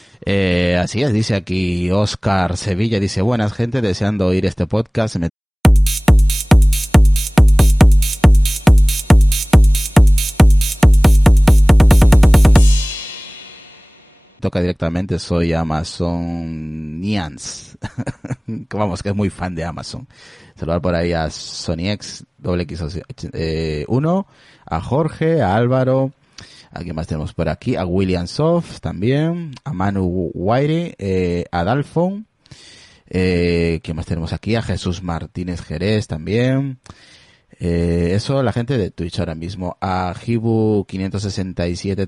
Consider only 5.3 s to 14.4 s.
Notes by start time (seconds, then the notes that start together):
5.65 kick, closed hi-hat
5.76 closed hi-hat
5.86 open hi-hat
5.97 closed hi-hat
6.08 kick, closed hi-hat
6.19 closed hi-hat
6.30 open hi-hat
6.40 closed hi-hat
6.51 kick, closed hi-hat
6.62 closed hi-hat
6.73 open hi-hat
6.84 closed hi-hat
6.94 kick, closed hi-hat
7.05 closed hi-hat
7.16 open hi-hat
7.27 closed hi-hat
7.38 kick, closed hi-hat
7.48 closed hi-hat
7.59 kick, open hi-hat
7.70 closed hi-hat
7.81 kick, closed hi-hat
7.92 closed hi-hat
8.02 open hi-hat
8.13 closed hi-hat
8.24 kick, closed hi-hat
8.35 closed hi-hat
8.45 open hi-hat
8.56 closed hi-hat
8.67 kick, closed hi-hat
8.78 closed hi-hat
8.89 open hi-hat
8.99 closed hi-hat
9.10 kick, closed hi-hat
9.21 closed hi-hat
9.32 open hi-hat
9.43 closed hi-hat
9.53 kick, closed hi-hat
9.64 closed hi-hat
9.75 open hi-hat
9.86 closed hi-hat
9.96 kick, closed hi-hat
10.07 closed hi-hat
10.18 open hi-hat
10.29 closed hi-hat
10.40 kick, closed hi-hat
10.50 closed hi-hat
10.61 open hi-hat
10.72 closed hi-hat
10.83 kick, closed hi-hat
10.94 closed hi-hat
11.04 kick, open hi-hat
11.15 closed hi-hat
11.26 kick, closed hi-hat
11.37 closed hi-hat
11.47 kick, open hi-hat
11.58 closed hi-hat
11.69 kick, closed hi-hat
11.80 kick, closed hi-hat
11.91 kick, open hi-hat
12.01 kick, closed hi-hat
12.12 kick, closed hi-hat
12.23 kick, closed hi-hat
12.34 kick, open hi-hat
12.45 kick, closed hi-hat
12.55 kick, crash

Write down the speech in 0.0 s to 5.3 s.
Eh, así es, dice aquí Oscar Sevilla, dice, buenas gente, deseando oír este podcast, me